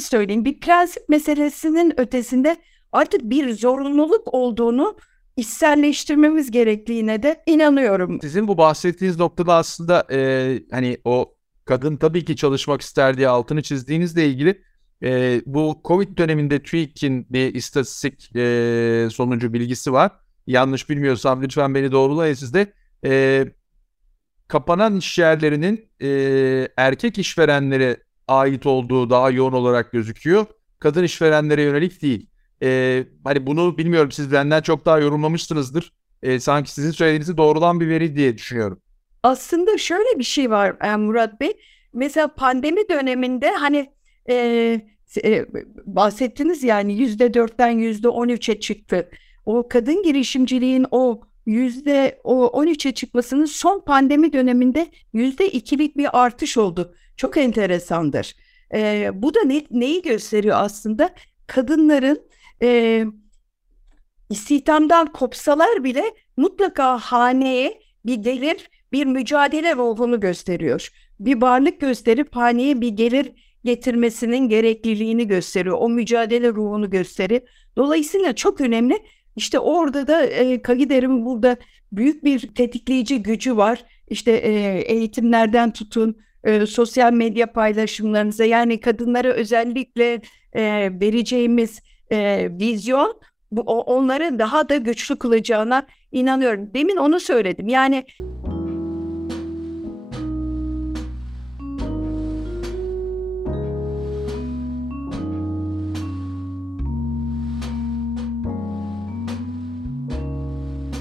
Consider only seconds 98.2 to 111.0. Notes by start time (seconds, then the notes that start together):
Already playing: B1 D#3 F#3 A3 C#4
98.44 E2 F#3 G#3 B3, brush sweep
98.48 C#4 E4
99.29 snare, hi-hat pedal
99.84 G#3 B3, muted upright bass stroke
100.11 B1, brush sweep, snare
100.16 D#4
100.95 snare, hi-hat pedal
101.60 C#4
101.78 G#1 F#3 A#3 B3 D#4, brush sweep, snare
101.87 D#4
102.45 F4
102.63 snare, hi-hat pedal
102.71 F#4
103.45 C#2 F3 G#3 B3 D#4, brush sweep
103.53 G#4
104.07 G#4
104.28 snare, hi-hat pedal
104.34 B3
104.91 C#4
105.07 F3 G#3
105.11 F#2 A#3, brush sweep, snare
105.18 C#4 D#4
105.95 snare, hi-hat pedal
106.01 C#4
106.78 C#2, brush sweep
106.86 A#3
107.61 snare, hi-hat pedal
107.68 A#3
108.16 snare
108.43 F#2 F3 G#3 C#4 A#4, brush sweep
108.49 G#3
109.08 A#3
109.27 snare, hi-hat pedal
109.33 B3
109.85 C#3
110.08 C#2 A#3 C#4 D#4, brush sweep, snare
110.18 C#4
110.92 snare, hi-hat pedal